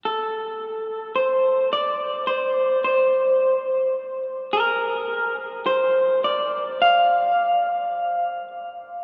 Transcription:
\new Staff \with { instrumentName = "Clean electric guitar" } { \time 4/4 \key c \mixolydian \tempo 4 = 106 a'2 c''4 d''4 | c''4 c''2~ c''8 r8 | bes'4. r8 c''4 d''4 | f''2. r4 | }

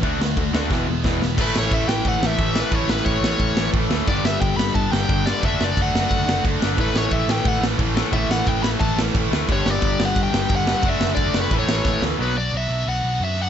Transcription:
<<
  \new Staff \with { instrumentName = "Overdriven electric guitar" } { \time 4/4 \key e \mixolydian \tempo 4 = 178 r1 | \key a \mixolydian b'8 cis''8 e''8 g''8 fis''8 e''4 b'8 | cis''8 b'8 cis''2 r4 | d''8 e''8 g''8 b''8 a''8 g''4 d''8 |
e''8 d''8 fis''2 r4 | b'8 cis''8 e''8 g''8 fis''8 r4. | e''8 fis''8 g''8 b''8 a''8 r4. | cis''8 d''4 fis''8 g''4 fis''4 |
e''8. d''8. b'8 cis''4. r8 | \key b \dorian b'8 d''8 e''4 fis''4 e''8 fis''8 | }
  \new Staff \with { instrumentName = "Distorted electric guitar" } { \time 4/4 \key e \mixolydian <d a d' fis'>2 <e gis b e'>2 | \key a \mixolydian <a, e a cis' e'>4. <a, e a cis' e'>2~ <a, e a cis' e'>8 | <a, e a cis' e'>4. <a, e a cis' e'>2~ <a, e a cis' e'>8 | <g b d' g'>4. <g b d' g'>2~ <g b d' g'>8 |
<fis a d' fis'>4. <fis a d' fis'>2~ <fis a d' fis'>8 | <a, e a cis' e'>4. <a, e a cis' e'>2~ <a, e a cis' e'>8 | <a, e a cis' e'>4. <a, e a cis' e'>2~ <a, e a cis' e'>8 | <g b d' g'>4. <g b d' g'>2~ <g b d' g'>8 |
<fis a d' fis'>4. <fis a d' fis'>8 <a, e a cis' e'>4. <a, e a cis' e'>8 | \key b \dorian <b, fis b d' fis'>8 <b, fis b d' fis'>8 <b, fis b d' fis'>8 <b, fis b d' fis'>8 <b, fis b d' fis'>8 <b, fis b d' fis'>8 <b, fis b d' fis'>8 <b, fis b d' fis'>8 | }
  \new Staff \with { instrumentName = "Overdriven electric guitar" } { \clef bass \time 4/4 \key e \mixolydian <d a d'>8 <d a>8 <d a>8 <d a d'>8 <e, b, e>8 <e, b,>8 <e, b, e>8 <e, b,>8 | \key a \mixolydian <a, e a>2.~ <a, e a>8 <a, e a>8 | <a, e a>2.~ <a, e a>8 <a, e a>8 | <g, d g>2.~ <g, d g>8 <g, d g>8 |
<d a d'>2.~ <d a d'>8 <d a d'>8 | <a, e a>2.~ <a, e a>8 <a, e a>8 | <a, e a>2.~ <a, e a>8 <a, e a>8 | <g, d g>2.~ <g, d g>8 <g, d g>8 |
<d a d'>2 <a, e a>2 | \key b \dorian <b, fis b>8 r2. r8 | }
  \new Staff \with { instrumentName = "Overdriven electric guitar" } { \clef bass \time 4/4 \key e \mixolydian <d a d'>8 <d a>8 <d a>8 <d a d'>8 <e, b, e>8 <e, b,>8 <e, b, e>8 <e, b,>8 | \key a \mixolydian <a, e a>2~ <a, e a>8 <a, e a>8 <a, e a>4 | <a, e a>2~ <a, e a>8 <a, e a>8 <a, e a>4 | <g, d g>2~ <g, d g>8 <g, d g>8 <g, d g>4 |
<d a d'>2~ <d a d'>8 <d a d'>8 <d a d'>4 | <a, e a>2~ <a, e a>8 <a, e a>8 <a, e a>4 | <a, e a>2~ <a, e a>8 <a, e a>8 <a, e a>4 | <g, d g>2~ <g, d g>8 <g, d g>8 <g, d g>4 |
<d a d'>2 <a, e a>2 | \key b \dorian <b, fis b>8 r2. r8 | }
  \new Staff \with { instrumentName = "Picked electric bass" } { \clef bass \time 4/4 \key e \mixolydian d,8 d,8 d,8 d,8 e,,8 e,,8 e,,8 e,,8 | \key a \mixolydian a,,8 a,,8 a,,8 a,,8 a,8 a,,8 a,,4 | a,,8 a,,8 a,,8 a,,8 a,,8 a,,8 a,,8 d,8 | g,,8 g,,8 g,,8 g,,8 g,8 g,,8 g,,4 |
fis,,8 fis,,8 fis,,8 fis,,8 fis,,8 fis,,8 fis,,8 g,,8 | a,,8 a,,8 a,,8 a,,8 a,8 a,,8 a,,4 | a,,8 a,,8 a,,8 a,,8 a,,8 a,,8 a,,8 d,8 | g,,8 g,,8 g,,8 g,,8 g,8 g,,8 g,,4 |
fis,,8 fis,,8 fis,,8 fis,,8 a,,8 a,,8 a,,8 d,8 | \key b \dorian b,,4 b,,8 b,,8 b,,8 b,,8 fis,4 | }
  \new DrumStaff \with { instrumentName = "Drums" } \drummode { \time 4/4 <cymc bd>8 sn8 <cymc bd>8 sn8 <bd sn>4 <bd sn>8 sn8 | <cymc bd>8 sn8 <cymc bd>8 sn8 <cymc bd>8 sn8 <cymc bd>8 sn8 | <cymc bd>8 sn8 <cymc bd>8 sn8 <cymc bd>8 sn8 <cymc bd>8 sn8 | <cymc bd>8 sn8 <cymc bd>8 sn8 <cymc bd>8 sn8 <cymc bd>8 sn8 |
<cymc bd>8 sn8 <cymc bd>8 sn8 <cymc bd>8 sn8 <cymc bd>8 sn8 | <cymc bd>8 sn8 <cymc bd>8 sn8 <cymc bd>8 sn8 <cymc bd>8 sn8 | <cymc bd>8 sn8 <cymc bd>8 sn8 <cymc bd>8 sn8 <cymc bd>8 sn8 | <cymc bd>8 sn8 <cymc bd>8 sn8 <cymc bd>8 sn8 <cymc bd>8 sn8 |
<cymc bd>8 sn8 <cymc bd>8 sn8 <cymc bd>8 sn8 <bd sn>8 sn8 | r4 r4 r4 r4 | }
>>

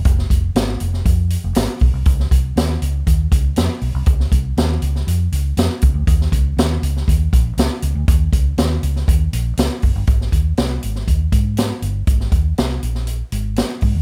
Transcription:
<<
  \new Staff \with { instrumentName = "Fingered electric bass" } { \clef bass \time 4/4 \key aes \major \tempo 4 = 120 f,,8 f,,8 aes,,8 f,,8 f,8. f,,16 aes,,16 r16 ces,16 c,16 | des,8 c,8 ees,8 des,8 ees,8 des,8 f,16 r16 ces,16 c,16 | des,8 c,8 ees,8 des,8 f,8 des,8 f,16 r16 des,16 d,16 | ees,8 des,8 ees,8 des,8 ees,8 bes,,8 des,16 r16 des,16 d,16 |
ees,8 des,8 ees,8 des,8 ees,8 bes,,8 des,16 r16 ges,,16 g,,16 | aes,,8 ees,8 c,8 aes,,8 ees,8 aes,4 g,,8 | aes,,8 ees,8 c,8 bes,,4 aes,,8. r16 aes,16 ees,16 | }
  \new DrumStaff \with { instrumentName = "Drums" } \drummode { \time 4/4 <hh bd>16 sn16 <hh bd>8 <hh sn>8 hh16 sn16 <hh bd>8 hh8 <hh sn>8 <hho bd>8 | <hh bd>16 sn16 <hh bd>8 <hh sn>8 hh8 <hh bd>8 <hh bd>8 <hh sn>8 hho8 | <hh bd>16 sn16 <hh bd>8 <hh sn>8 hh16 sn16 hh8 hh8 <hh sn>8 <hh bd>8 | <hh bd>16 sn16 <hh bd>8 <hh sn>8 hh16 sn16 <hh bd>8 <hh bd>8 <hh sn>8 hh8 |
<hh bd>8 <hh bd>8 <hh sn>8 hh16 sn16 <hh bd>8 hh8 <hh sn>8 <hho bd>8 | <hh bd>16 sn16 <hh bd>8 <hh sn>8 hh16 sn16 <hh bd>8 <hh bd>8 <hh sn>8 hh8 | <hh bd>16 sn16 <hh bd>8 <hh sn>8 hh16 sn16 hh8 hh8 <hh sn>8 <hho bd>8 | }
>>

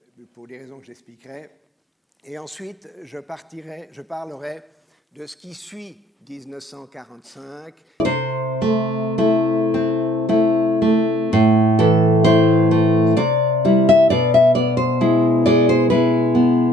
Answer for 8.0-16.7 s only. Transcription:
\new Staff \with { instrumentName = "Nylon-string guitar" } { \time 3/4 \key a \minor \tempo 4 = 64 << { c''2~ c''8 r8 | r8 a'8 c''4 d''8. e''16 | d''16 e''16 d''16 c''8. d''16 c''16 b'4 | } \\ { c8 a8 <a e'>8 c'8 <a e'>8 a8 | a,8 e8 <a e'>8 a8 c8 <g e'>8 | b,8 b8 <gis e'>8 gis8 <gis e'>8 b8 | } >> }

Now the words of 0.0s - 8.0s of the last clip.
pour des raisons que j'expliquerai. Et ensuite, je, parlerai de ce qui suit 1945